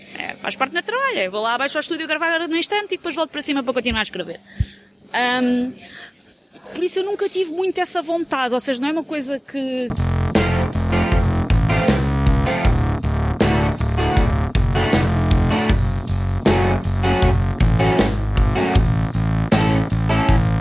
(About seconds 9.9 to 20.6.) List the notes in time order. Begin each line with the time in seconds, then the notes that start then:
9.97 F1, open hi-hat
10.35 F1 F3 A3 C4 F4, snare, open hi-hat
10.73 F1, open hi-hat
10.92 F3 A3 C4 F4
11.12 F1, kick, open hi-hat
11.50 A1, muted clean electric guitar stroke, kick, open hi-hat
11.69 F3 A3 C4 F4
11.88 C#2, snare, open hi-hat
12.27 kick, open hi-hat
12.46 F3 A3 C4 F4
12.65 D1, kick, open hi-hat
13.03 D1, open hi-hat
13.40 D1 A2 D3 A3 F#4, snare, open hi-hat
13.78 D1, open hi-hat
13.98 A2 D3 A3 F#4
14.17 D1, kick, open hi-hat
14.55 F#1, muted clean electric guitar stroke, kick, open hi-hat
14.75 A2 D3 A3 F#4
14.93 F1, snare, open hi-hat
15.31 kick, open hi-hat
15.51 A2 D3 A3 F#4
15.69 F#1, kick, open hi-hat
16.08 F#1, open hi-hat
16.46 F#1 F#3 A3 C#4 F#4, snare, open hi-hat
16.84 F#1, open hi-hat
17.03 F#3 A3 C#4 F#4
17.22 F#1, kick, open hi-hat
17.60 A1, muted clean electric guitar stroke, kick, open hi-hat
17.80 F#3 A3 C#4 F#4
17.99 G#1, snare, open hi-hat
18.37 kick, open hi-hat
18.56 F#3 A3 C#4 F#4
18.75 A1, kick, open hi-hat
19.14 A1, open hi-hat
19.52 A1 A3 C#4 E4 A4, snare, open hi-hat
19.90 A1, open hi-hat
20.09 A3 C#4 E4 A4
20.29 A1, kick, open hi-hat